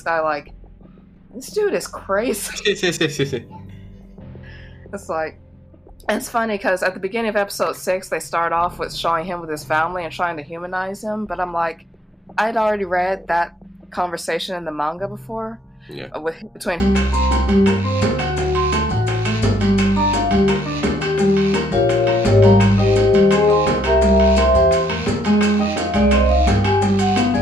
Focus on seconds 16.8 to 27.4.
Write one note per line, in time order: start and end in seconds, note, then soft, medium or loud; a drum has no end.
16.80 17.43 C2 loud
16.80 16.93 G3 medium
16.80 16.93 G4 medium
16.80 16.93 G5 loud
16.95 high bongo medium
16.95 high timbale loud
16.95 long guiro medium
16.95 claves medium
16.95 maracas medium
17.12 17.42 C4 medium
17.12 17.42 C5 medium
17.12 17.30 A#5 loud
17.12 17.42 C6 medium
17.12 high bongo soft
17.12 maracas medium
17.31 17.48 G5 medium
17.31 high bongo medium
17.31 high timbale medium
17.31 low timbale medium
17.31 short guiro medium
17.31 maracas medium
17.47 17.97 G2 medium
17.47 17.63 G3 medium
17.47 17.63 G4 medium
17.47 17.63 G5 medium
17.47 high bongo soft
17.47 high timbale medium
17.47 short guiro medium
17.47 maracas soft
17.66 17.81 A#3 medium
17.66 17.81 A#4 medium
17.66 17.81 A#5 medium
17.66 high bongo medium
17.66 high timbale medium
17.66 long guiro medium
17.66 claves medium
17.66 maracas medium
17.84 18.13 C4 medium
17.84 18.13 C5 medium
17.84 18.13 C6 medium
18.01 18.84 D2 medium
18.01 high bongo medium
18.01 low bongo medium
18.01 high timbale medium
18.01 low timbale medium
18.01 short guiro medium
18.01 maracas medium
18.19 18.34 F#4 medium
18.19 18.34 F#5 medium
18.19 18.34 F#6 medium
18.19 high bongo soft
18.19 high timbale medium
18.19 short guiro medium
18.19 claves medium
18.19 maracas soft
18.37 18.66 F#3 medium
18.37 18.66 F#4 medium
18.37 18.67 F#5 medium
18.37 high bongo medium
18.37 long guiro medium
18.37 maracas medium
18.55 18.72 C6 loud
18.55 high timbale medium
18.72 18.87 A3 medium
18.72 18.87 A4 medium
18.72 18.88 A5 medium
18.72 18.90 A5 medium
18.72 high bongo medium
18.72 high timbale medium
18.72 low timbale medium
18.72 short guiro medium
18.72 claves medium
18.72 maracas medium
18.89 19.39 A1 medium
18.89 19.20 F#4 medium
18.89 19.20 F#5 medium
18.89 19.20 F#6 medium
18.89 high bongo soft
18.89 short guiro medium
18.89 maracas soft
19.07 high bongo medium
19.07 high timbale medium
19.07 long guiro medium
19.07 maracas medium
19.25 19.55 A3 medium
19.25 19.55 A4 medium
19.25 19.55 A5 medium
19.25 high bongo soft
19.25 high timbale medium
19.25 claves medium
19.25 maracas medium
19.42 20.25 G1 medium
19.42 high bongo medium
19.42 low bongo medium
19.42 low timbale medium
19.42 short guiro medium
19.42 maracas medium
19.60 19.89 G3 medium
19.60 19.90 G4 loud
19.60 19.90 G5 loud
19.60 high bongo soft
19.60 high timbale medium
19.60 short guiro medium
19.60 maracas soft
19.78 high bongo medium
19.78 high timbale loud
19.78 long guiro medium
19.78 claves medium
19.78 maracas medium
19.96 20.25 D4 medium
19.96 20.25 D5 medium
19.96 20.13 A#5 loud
19.96 20.25 D6 medium
19.96 high bongo soft
20.13 20.25 F5 loud
20.13 high bongo medium
20.13 high timbale medium
20.13 low timbale medium
20.13 short guiro medium
20.13 maracas medium
20.31 20.80 D2 medium
20.31 20.46 G3 medium
20.31 20.46 G4 medium
20.31 20.46 G5 medium
20.31 high bongo soft
20.31 high timbale medium
20.31 short guiro medium
20.31 maracas soft
20.48 20.63 A#3 medium
20.48 20.64 A#4 medium
20.48 20.64 A#5 medium
20.48 high bongo medium
20.48 high timbale medium
20.48 long guiro medium
20.48 claves medium
20.48 maracas medium
20.65 20.95 D4 medium
20.65 20.95 D5 medium
20.65 20.95 D6 medium
20.83 21.66 D#2 medium
20.83 high bongo medium
20.83 low bongo medium
20.83 high timbale medium
20.83 low timbale medium
20.83 short guiro medium
20.83 maracas medium
21.00 21.16 G4 medium
21.00 21.16 G5 medium
21.00 21.16 G6 medium
21.00 high bongo soft
21.00 high timbale loud
21.00 short guiro medium
21.00 claves medium
21.00 maracas soft
21.18 21.48 G3 medium
21.18 21.48 G4 medium
21.18 21.48 G5 medium
21.18 high bongo medium
21.18 long guiro medium
21.18 maracas medium
21.37 high timbale medium
21.53 21.69 A#3 medium
21.53 21.69 A#4 medium
21.53 21.69 A#5 medium
21.53 high bongo medium
21.53 high timbale medium
21.53 low timbale medium
21.53 short guiro medium
21.53 claves medium
21.53 maracas medium
21.71 22.21 A#1 medium
21.71 22.22 F4 medium
21.71 22.01 G4 medium
21.71 22.22 A#4 medium
21.71 22.22 C#5 medium
21.71 22.21 F5 medium
21.71 22.01 G5 medium
21.71 22.01 G6 medium
21.71 high bongo soft
21.71 short guiro medium
21.71 maracas soft
21.89 high bongo medium
21.89 high timbale medium
21.89 long guiro medium
21.89 maracas medium
22.07 22.36 A#3 medium
22.07 22.37 A#4 medium
22.07 22.37 A#5 medium
22.07 high bongo soft
22.07 high timbale medium
22.07 claves medium
22.24 23.07 G#1 medium
22.24 22.43 G4 medium
22.24 22.43 C#5 medium
22.24 22.43 D#5 medium
22.24 22.43 G5 medium
22.24 high bongo medium
22.24 low bongo medium
22.24 low timbale medium
22.24 short guiro medium
22.24 maracas medium
22.42 22.72 G3 loud
22.42 22.72 G4 medium
22.42 22.61 A#4 medium
22.42 22.61 F5 medium
22.42 22.72 G5 medium
22.42 22.61 G5 medium
22.42 22.60 A#5 loud
22.42 high bongo soft
22.42 high timbale medium
22.42 short guiro medium
22.42 maracas soft
22.60 high bongo medium
22.60 high timbale loud
22.60 long guiro medium
22.60 claves medium
22.60 maracas medium
22.77 23.06 D#4 medium
22.77 23.28 G4 medium
22.77 23.28 C5 medium
22.77 23.07 D#5 medium
22.77 23.28 D#5 medium
22.77 23.28 G5 medium
22.77 23.07 D#6 medium
22.77 high bongo soft
22.96 high bongo medium
22.96 high timbale medium
22.96 low timbale medium
22.96 short guiro medium
22.96 maracas medium
23.13 23.62 D#2 medium
23.13 23.27 G3 medium
23.13 23.28 G4 medium
23.13 23.28 G5 medium
23.13 high bongo soft
23.13 high timbale medium
23.13 short guiro medium
23.13 maracas soft
23.30 23.45 C4 medium
23.30 23.49 G#4 medium
23.30 23.45 C5 medium
23.30 23.49 C5 medium
23.30 23.49 D#5 medium
23.30 23.49 G#5 loud
23.30 23.45 C6 medium
23.30 high bongo medium
23.30 high timbale medium
23.30 long guiro medium
23.30 claves medium
23.30 maracas medium
23.48 23.77 D#4 medium
23.48 23.66 C5 medium
23.48 23.77 D#5 medium
23.48 23.67 G5 medium
23.48 23.67 G#5 medium
23.48 23.66 C6 loud
23.48 23.77 D#6 medium
23.65 24.48 C2 medium
23.65 high bongo medium
23.65 low bongo medium
23.65 high timbale medium
23.65 low timbale medium
23.65 short guiro medium
23.65 maracas medium
23.84 23.98 G4 medium
23.84 24.34 A#4 medium
23.84 24.34 E5 medium
23.84 23.98 G5 medium
23.84 24.34 G5 medium
23.84 24.34 A#5 medium
23.84 23.98 G6 medium
23.84 high bongo soft
23.84 high timbale medium
23.84 short guiro medium
23.84 claves medium
23.84 maracas soft
24.01 24.30 G3 medium
24.01 24.31 G4 medium
24.01 24.31 G5 medium
24.01 high bongo medium
24.01 long guiro medium
24.01 maracas medium
24.20 high timbale medium
24.36 24.51 A#3 medium
24.36 24.51 A#4 medium
24.36 24.54 C5 medium
24.36 24.54 E5 medium
24.36 24.55 G5 medium
24.36 24.52 A#5 medium
24.36 24.54 C6 medium
24.36 high bongo medium
24.36 high timbale loud
24.36 low timbale medium
24.36 short guiro medium
24.36 claves medium
24.36 maracas medium
24.54 25.03 E2 loud
24.54 24.83 G4 medium
24.54 24.66 C5 medium
24.54 24.66 E5 medium
24.54 24.83 G5 medium
24.54 24.66 G5 medium
24.54 24.65 C6 loud
24.54 24.83 G6 medium
24.54 high bongo soft
24.54 short guiro medium
24.54 maracas soft
24.71 high bongo medium
24.71 high timbale medium
24.71 long guiro medium
24.71 maracas medium
24.89 25.18 A#3 medium
24.89 25.18 A#4 medium
24.89 25.18 A#5 medium
24.89 high bongo soft
24.89 high timbale loud
24.89 claves medium
25.06 25.89 F2 loud
25.06 high bongo medium
25.06 low bongo medium
25.06 low timbale medium
25.06 short guiro medium
25.06 maracas medium
25.24 25.54 G#3 medium
25.24 25.54 G#4 medium
25.24 25.54 G#5 loud
25.24 high bongo soft
25.24 high timbale medium
25.24 short guiro medium
25.24 maracas soft
25.41 high bongo medium
25.41 high timbale loud
25.41 long guiro medium
25.41 claves medium
25.41 maracas medium
25.58 25.88 D#4 medium
25.58 25.89 D#5 medium
25.58 25.76 G5 medium
25.58 25.89 D#6 medium
25.58 high bongo soft
25.76 25.94 F5 medium
25.76 high bongo medium
25.76 high timbale medium
25.76 low timbale medium
25.76 short guiro medium
25.76 maracas medium
25.94 26.43 C2 loud
25.94 26.09 G#3 medium
25.94 26.09 G#4 medium
25.94 26.12 D5 loud
25.94 26.09 G#5 medium
25.94 high bongo soft
25.94 high timbale medium
25.94 short guiro medium
25.94 maracas soft
26.11 26.26 C4 medium
26.11 26.27 C5 medium
26.11 26.30 D#5 loud
26.11 26.27 C6 medium
26.11 high bongo medium
26.11 high timbale loud
26.11 long guiro medium
26.11 claves medium
26.11 maracas medium
26.29 26.59 D#4 medium
26.29 26.59 D#5 medium
26.29 26.46 F5 loud
26.29 26.59 D#6 medium
26.46 27.29 G1 medium
26.46 26.64 G5 loud
26.46 high bongo medium
26.46 low bongo medium
26.46 high timbale medium
26.46 low timbale medium
26.46 short guiro medium
26.46 maracas medium
26.64 26.79 G4 medium
26.64 26.79 G5 medium
26.64 26.82 G#5 loud
26.64 26.79 G6 medium
26.64 high bongo soft
26.64 high timbale loud
26.64 short guiro medium
26.64 claves medium
26.64 maracas soft
26.81 27.11 G3 medium
26.81 27.10 G4 medium
26.81 27.11 G5 medium
26.81 26.99 G5 medium
26.81 high bongo medium
26.81 long guiro medium
26.81 maracas medium
26.99 27.17 F#5 loud
26.99 high timbale medium
26.99 maracas medium
27.16 27.31 B3 medium
27.16 27.31 B4 medium
27.16 27.34 F5 medium
27.16 27.32 B5 medium
27.16 high bongo medium
27.16 high timbale loud
27.16 low timbale medium
27.16 short guiro medium
27.16 claves medium
27.16 maracas medium
27.34 27.42 A#1 medium
27.34 27.42 G#4 medium
27.34 27.42 D5 medium
27.34 27.42 G#5 medium
27.34 27.42 G#6 medium
27.34 short guiro medium
27.34 maracas soft